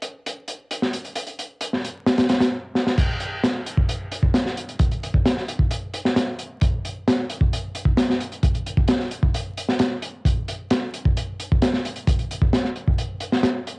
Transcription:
0.02 closed hi-hat
0.26 closed hi-hat
0.48 closed hi-hat
0.71 closed hi-hat
0.82 snare
0.93 closed hi-hat
1.05 closed hi-hat
1.15 closed hi-hat
1.27 closed hi-hat
1.39 closed hi-hat
1.61 closed hi-hat
1.73 snare
1.84 closed hi-hat
2.07 snare, closed hi-hat
2.18 snare, closed hi-hat
2.29 snare, closed hi-hat
2.41 snare, closed hi-hat
2.75 snare
2.87 snare
2.98 kick, closed hi-hat, crash
3.20 closed hi-hat
3.44 snare, closed hi-hat
3.66 closed hi-hat
3.77 kick
3.89 closed hi-hat
4.12 closed hi-hat
4.23 kick
4.34 snare, closed hi-hat
4.46 snare
4.57 closed hi-hat
4.69 closed hi-hat
4.79 kick, closed hi-hat
4.91 closed hi-hat
5.03 closed hi-hat
5.14 kick
5.26 snare, closed hi-hat
5.37 snare
5.48 closed hi-hat
5.59 kick
5.71 closed hi-hat
5.94 closed hi-hat
6.05 snare
6.16 snare, closed hi-hat
6.39 closed hi-hat
6.61 kick, closed hi-hat
6.85 closed hi-hat
7.08 snare, closed hi-hat
7.30 closed hi-hat
7.41 kick
7.53 closed hi-hat
7.75 closed hi-hat
7.85 kick
7.97 snare, closed hi-hat
8.10 snare
8.20 closed hi-hat
8.32 closed hi-hat
8.43 kick, closed hi-hat
8.55 closed hi-hat
8.66 closed hi-hat
8.77 kick
8.88 snare, closed hi-hat
9.00 snare
9.11 closed hi-hat
9.23 kick
9.34 closed hi-hat
9.57 closed hi-hat
9.69 snare
9.79 snare, closed hi-hat
10.02 closed hi-hat
10.25 kick, closed hi-hat
10.48 closed hi-hat
10.70 snare, closed hi-hat
10.94 closed hi-hat
11.05 kick
11.17 closed hi-hat
11.40 closed hi-hat
11.52 kick
11.62 snare, closed hi-hat
11.73 snare
11.85 closed hi-hat
11.96 closed hi-hat
12.07 kick, closed hi-hat
12.19 closed hi-hat
12.31 closed hi-hat
12.41 kick
12.53 snare, closed hi-hat
12.65 snare
12.76 closed hi-hat
12.87 kick
12.98 closed hi-hat
13.20 closed hi-hat
13.32 snare
13.43 snare, closed hi-hat
13.67 closed hi-hat

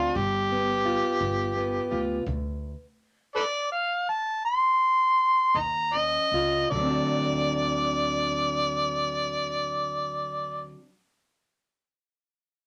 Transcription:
Already playing: C4 D4 F4
0.15 G1 G2 G4, kick
0.52 B3
0.85 F4
1.21 G1 G2, kick
1.57 B3
1.91 D2 F4
2.26 D2 D3, kick
3.35 A4 B4 D5
3.72 F5
4.09 A5
4.45 C6
5.54 D#2 D#3 D#5 A#5, kick
5.93 C#4 D#5
6.31 C#2 F4
6.70 D2 D3 D5
6.75 F#3
6.81 C4
6.86 D4
6.90 F#4

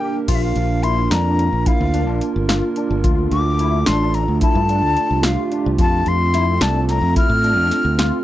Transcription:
Already playing: A#3 D4 G4 A#4 G5
0.00 G4
0.28 A#1 A#3 D4 F4 A#4 F5, kick, closed hi-hat, crash
0.35 E5
0.41 A#3 D4 F4 A#4 F5
0.56 A#1, closed hi-hat
0.83 A#3 D4 E4 F4 A#4 C6, closed hi-hat
1.10 F2 D4 A#5, snare, closed hi-hat
1.39 closed hi-hat
1.52 A#1 A#3 D4 F4 A#4
1.66 E4 F5, kick, closed hi-hat
1.81 D2
1.94 D4, closed hi-hat
2.07 A#1
2.20 A#3 D4 F4 A#4, closed hi-hat
2.36 G1
2.49 F4, snare, closed hi-hat
2.76 D4, closed hi-hat
2.90 G1
3.04 D2 A3 D4 F4 A4, kick, closed hi-hat
3.18 A3 D4 F4 A4
3.31 D2 D6, closed hi-hat
3.59 A3 D4 E4 F4 A4, closed hi-hat
3.86 A1 D4 C6, snare, closed hi-hat
4.14 A#5, closed hi-hat
4.27 D2 A3 D4 F4 A4
4.41 E4 A5, kick, closed hi-hat
4.55 G2
4.69 D4, closed hi-hat
4.83 D2
4.97 A3 D4 F4 G4, closed hi-hat
5.11 C2
5.23 F4 F5, snare, closed hi-hat
5.51 D4, closed hi-hat
5.66 C2
5.78 F2 A3 C4 F4 A4 A5, kick, closed hi-hat
5.92 A3 C4 F4 A4
6.06 F2 C6, closed hi-hat
6.33 A3 C4 E4 F4 A4, snare, closed hi-hat
6.61 C2 D4 A5, snare, closed hi-hat
6.89 A#5, snare, closed hi-hat
7.02 F2 A3 C4 F4 A4
7.16 E4 F6, kick, closed hi-hat
7.30 A2
7.44 D4, closed hi-hat
7.57 F2
7.71 A3 C4 F4 A4, snare, closed hi-hat
7.85 D2
7.99 F4, snare, closed hi-hat

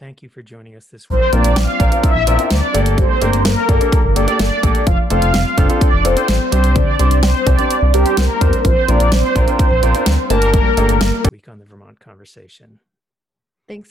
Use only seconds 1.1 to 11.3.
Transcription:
1.10 F3 C5
1.33 A#1 A#3 C4 D4 F4 A#4 D5, closed hi-hat
1.44 A#1 D5, closed hi-hat
1.56 A#1 C4 F5, snare, closed hi-hat
1.80 A#1 C4 D4 F4 A#4, kick, closed hi-hat
1.92 C4 D4 F4 A#4, closed hi-hat
2.03 E5, kick, closed hi-hat
2.15 A#1
2.27 A#1 C4 D4 F4 A#4, closed hi-hat
2.39 C4 D4 F4 A#4, closed hi-hat
2.51 D2 C4 D5, snare, closed hi-hat
2.74 G1 A3 A#3 D4 G4 A4, closed hi-hat
2.86 closed hi-hat
2.91 D5
2.98 G3 C5, kick, closed hi-hat
3.21 G1 A3 A#3 D4 G4 A#4, closed hi-hat
3.33 G1, closed hi-hat
3.45 G1 A#3 A#4, snare, closed hi-hat
3.69 G1 A#3 D4 G4 A4, kick, closed hi-hat
3.80 A#3 D4 G4 A4, closed hi-hat
3.92 kick, closed hi-hat
4.04 G1
4.16 G1 A#3 D4 G4 A4 D5, closed hi-hat
4.28 A#3 D4 G4 A4, closed hi-hat
4.39 G1 A#3 D5, snare, closed hi-hat
4.63 A#1 A3 A#3 D4 G4 A4, kick, closed hi-hat
4.75 closed hi-hat
4.87 F1 F3 F5, kick, closed hi-hat
5.10 F1 A3 C4 D4 F4 A4 F5, closed hi-hat
5.22 F1, closed hi-hat
5.34 F1 C4, snare, closed hi-hat
5.58 F1 C4 D4 F4 A4, kick, closed hi-hat
5.69 C4 D4 F4 A4, closed hi-hat
5.81 D5, kick, closed hi-hat
5.93 F1
6.05 F1 C4 D4 F4 A4 C5, closed hi-hat
6.17 C4 D4 F4 A4, closed hi-hat
6.28 A1 C4, snare, closed hi-hat
6.52 C2 G3 C4 D4 G4 C5, closed hi-hat
6.64 closed hi-hat
6.76 D3 D5, kick, closed hi-hat
6.99 C2 G3 C4 D4 G4 C5, closed hi-hat
7.11 C2, closed hi-hat
7.23 C2 C4 C5, snare, closed hi-hat
7.46 C2 C4 D4 G4 C5 D5, kick, closed hi-hat
7.58 C4 D4 G4 C5, closed hi-hat
7.71 closed hi-hat
7.82 C2
7.94 C2 C4 D4 G4 A#4, closed hi-hat
8.06 C4 D4 G4 C5, closed hi-hat
8.17 C2 C4 A#4, snare, closed hi-hat
8.41 E2 G3 C4 D4 G4 C5, kick, closed hi-hat
8.53 closed hi-hat
8.65 A#1 F3 C5, kick, closed hi-hat
8.88 A#1 A#3 C4 D4 F4 A#4 D5, closed hi-hat
9.00 A#1 D5, closed hi-hat
9.12 A#1 C4 C5, snare, closed hi-hat
9.36 A#1 C4 D4 F4 A#4, kick, closed hi-hat
9.47 C4 D4 F4 A#4, closed hi-hat
9.59 C5, kick, closed hi-hat
9.71 A#1
9.83 A#1 C4 D4 F4 A#4, closed hi-hat
9.95 C4 D4 F4 A#4, closed hi-hat
10.06 D2 C4, snare, closed hi-hat
10.30 G1 A3 A#3 D4 G4 A#4 A5, closed hi-hat
10.42 closed hi-hat
10.54 G3, kick, closed hi-hat
10.77 G1 A3 A#3 D4 G4 A4, closed hi-hat
10.89 G1, closed hi-hat
11.01 G1 A#3, snare, closed hi-hat
11.24 G1 A#3 D4 G4 A4, kick, closed hi-hat

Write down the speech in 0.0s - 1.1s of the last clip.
thank you for joining us this